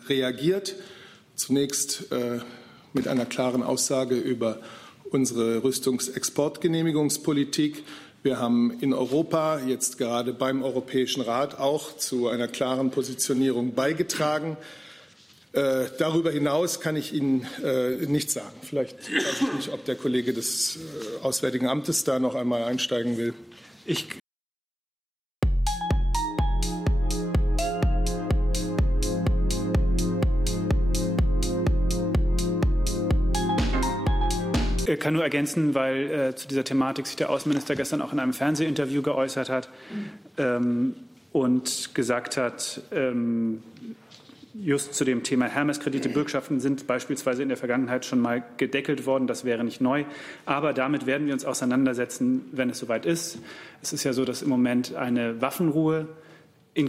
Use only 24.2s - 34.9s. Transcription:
25.43 F3 G#3 F4 C5, kick
25.67 G#5, open hi-hat
25.74 D#4
25.81 G#5
25.91 kick
26.07 G#4
26.15 A#5, open hi-hat
26.39 G#5, kick
26.63 open hi-hat
26.82 C5
26.87 kick
27.11 open hi-hat
27.35 kick
27.59 F5, open hi-hat
27.83 kick
28.07 open hi-hat
28.31 kick
28.55 open hi-hat
28.79 kick
29.03 open hi-hat
29.27 kick
29.51 open hi-hat
29.75 kick
29.99 open hi-hat
30.23 kick
30.47 open hi-hat
30.71 kick
30.95 open hi-hat
31.19 kick
31.43 open hi-hat
31.67 kick
31.91 open hi-hat
32.15 kick
32.39 open hi-hat
32.63 kick
32.75 G4
32.87 open hi-hat
33.11 A#4, kick
33.35 G#5, open hi-hat
33.49 G#5
33.58 kick, snare
33.73 G#3 C4 F4 C5
33.83 A#5, open hi-hat
34.07 G#5, kick
34.21 G#5
34.31 open hi-hat
34.54 kick, snare
34.79 open hi-hat

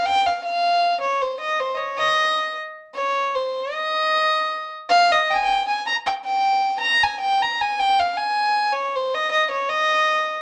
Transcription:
0.06 G5
0.26 F5
0.44 F5
1.01 C#5
1.22 C5
1.40 D#5
1.60 C5
1.75 C#5 D#5
1.98 D#5
2.95 C#5
3.35 C5
3.73 D#5
4.89 F5
5.12 D#5
5.31 G5 G#5
5.44 G5
5.68 G#5
5.87 A#5
6.06 G5
6.25 G5
6.80 A#5
7.04 G#5
7.21 G5
7.42 A#5
7.61 G#5
7.80 G5
8.00 F5
8.18 G#5
8.73 C#5
8.96 C5
9.14 D#5
9.32 D#5
9.51 C#5
9.70 D#5

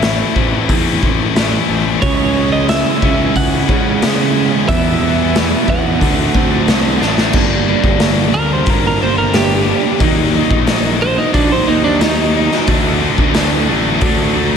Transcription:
Already playing: A1 A2 E3 A3 C4 E4 E5
0.02 snare, open hi-hat
0.35 A1 A2 E3 A3 C4 E4, kick
0.69 E2 E4, kick, open hi-hat
1.03 A1 C4, kick
1.35 A2 E3 A3 C4 E4, snare, open hi-hat
1.69 A1 A3
2.01 C#2 C#3 G#3 C#4 C#5, kick, open hi-hat
2.05 E4
2.36 G#3
2.52 D#5
2.68 E4 E5, snare, open hi-hat
3.02 C#2 C#3 G#3 C#4 E4, kick
3.36 C#2 E4 F#5, kick, open hi-hat
3.69 C#3 C#4, kick
4.01 C#3 G#3 C#4 E4, snare, open hi-hat
4.36 G#3
4.67 E2 B2 E3 G3 B3 E4 E5, kick, open hi-hat
4.72 E3
5.00 E2 G3
5.35 E4, snare, open hi-hat
5.67 E2 B2 E3 G3 B3 E4 F#5, kick
5.71 E2
5.99 D2 D3 F#3 A3 D4, kick, open hi-hat
6.34 D2 C4, kick
6.67 C2 D3, snare, open hi-hat
7.00 A1 D3 F#3 A3 D4, snare
7.18 snare
7.33 G1 G2 D3 G3 A#3 D4, kick, crash
7.67 G2 D3 G3 A#3 D4
7.84 G1 G3 A#3 D4, kick
8.00 G2 D3 G3 A#3 D4, snare, open hi-hat
8.33 D2 G2 D3 G3 A#3 D4 A#4, muted steel-string acoustic guitar stroke
8.49 G3 A#3 D4
8.53 C5
8.66 G1 G2 D3 G3 A#3 D4 A#4, kick, open hi-hat
8.82 G3 A#3 D4
8.87 A#4
9.00 G2 D3 G3 A#3 D4 C5
9.18 A#4
9.34 G2 D3 G3 A#3 D4 G4, snare, open hi-hat
9.50 G3 A#3 D4
9.67 G2 D3 G3 A#3 D4
9.84 G3 A#3 D4
10.00 D#2 D#3 F#3 A#3 D#4, kick, open hi-hat
10.33 D#3 F#3 A#3 D#4
10.50 A#1 F#3 A#3 D#4, kick
10.67 D#3 F#3 A#3 D#4, snare, open hi-hat
11.01 D#3 F#3 A#3 D#4 C5, muted steel-string acoustic guitar stroke
11.17 F#3 A#3 D#4
11.33 A#1 D#3 F#3 A#3 D4 D#4, kick, open hi-hat
11.51 F#3 A#3 D#4 C5
11.66 D#2 D#3 F#3 A#3 D#4
11.84 D4
12.00 D#3 F#3 A#3 D#4, snare, open hi-hat
12.18 F#3 A#3 D#4
12.33 D#3 F#3 A#3 D#4
12.52 F#3 A#3 D#4, snare
12.67 D2 D3 F#3 A3 D4, kick, open hi-hat
13.00 D3 F#3 A3 D4
13.18 D2, kick
13.34 D3 F#3 A3 D4, snare, open hi-hat
13.67 A1 D3 F#3 A3 D4
14.01 D2 D3 F#3 A3 D4, kick, open hi-hat
14.34 D3 F#3 A3 D4

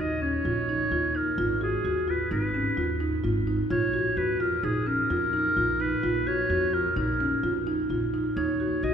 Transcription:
Already playing: D#2
0.00 D#4 D#5
0.22 C#4 C#5
0.45 A#1 F4
0.69 D#4
0.91 D#2 F4
1.15 D#4 A#4
1.38 G#1 F4
1.61 F#4 G#4
1.84 D#2 F#4
2.08 F4 B4
2.31 G#1 D#4 B4
2.54 C#4
2.77 D#2 F4
3.00 D#4
3.24 G#1 F4
3.47 D#4
3.70 A#1 F4 C#5
3.93 F#4
4.17 F2 F#4 B4
4.40 F4 A#4
4.63 A#1 D#4 G#4
4.86 C#4 A#4
5.10 F2 F4
5.33 D#4
5.56 A#1 F4
5.80 D#4 B4
6.03 A#1 F4
6.27 F#4 C#5
6.50 F2 F#4
6.73 F4 A#4
6.96 A#1 D#4 A#4
7.20 C#4
7.43 F2 F4
7.67 D#4
7.89 A#1 F4
8.14 D#4
8.36 D#2 D#4 C#5
8.60 F#4
8.83 A#1 F#4 D#5

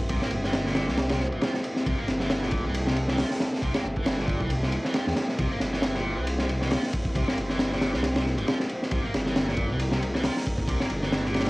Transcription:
Already playing: A#3 C4 E4 G4 C5
0.09 C2 C3, kick, ride
0.22 A#3, snare
0.31 G1, ride
0.44 E3, snare
0.53 snare, ride
0.66 A#2, snare
0.75 snare, ride
0.88 C2 E3, snare
0.97 snare, ride
1.09 C3, snare, ride
1.20 snare
1.32 G1 E3, ride
1.41 F3, snare, ride
1.54 snare
1.64 ride
1.76 snare
1.86 C2 C3 A4, kick, ride
1.98 A#3
2.08 G1, snare, ride
2.20 E3, snare
2.30 snare, ride
2.42 A#2, snare
2.51 kick, ride
2.64 C2 E3
2.74 ride
2.86 C3, snare
2.96 ride
3.08 E3, snare
3.18 F3, snare, open hi-hat
3.30 snare
3.40 snare, ride
3.53 snare
3.62 C2 C3, kick, ride
3.74 A#3, snare, ride
3.84 G1, snare
3.96 E3, kick, ride
4.06 snare, ride
4.19 A#2, snare
4.28 kick, ride
4.41 C2 E3, kick
4.50 ride
4.63 C3, snare
4.72 ride
4.85 E3, snare
4.94 F3, snare, ride
5.07 E2, snare
5.17 snare, ride
5.29 snare
5.39 C2 C3 C5, kick, ride
5.51 A#3
5.60 G1, snare, ride
5.73 E3, snare
5.82 snare, ride
5.95 A#2, snare
6.17 C2 E3
6.27 ride
6.39 C3, snare
6.49 ride
6.62 E3, snare
6.71 F3, snare, open hi-hat
6.83 snare
6.93 kick, ride
7.05 kick
7.15 C2 C3, kick, ride
7.28 A#3, snare
7.37 G1, ride
7.49 E3, snare
7.59 snare, ride
7.72 A#2, snare
7.81 snare, ride
7.93 C2 E3, snare
8.03 snare, ride
8.16 C3, snare, ride
8.26 snare
8.38 G1 E3, ride
8.47 F3, snare, ride
8.60 snare
8.69 ride
8.82 snare
8.91 C2 C3 A#4, kick, ride
9.04 A#3
9.14 G1, snare, ride
9.26 E3, snare
9.36 snare, ride
9.48 A#2, snare
9.57 kick, ride
9.70 C2 E3
9.80 ride
9.92 C3, snare
10.02 ride
10.14 E3, snare
10.23 F3, snare, open hi-hat
10.37 snare
10.46 kick, ride
10.58 kick
10.68 C2 C3, kick, ride
10.80 A#3, snare
10.90 G1, ride
11.03 E3, snare
11.12 snare, ride
11.25 A#2, snare
11.34 snare, ride
11.40 snare, ride
11.46 ride

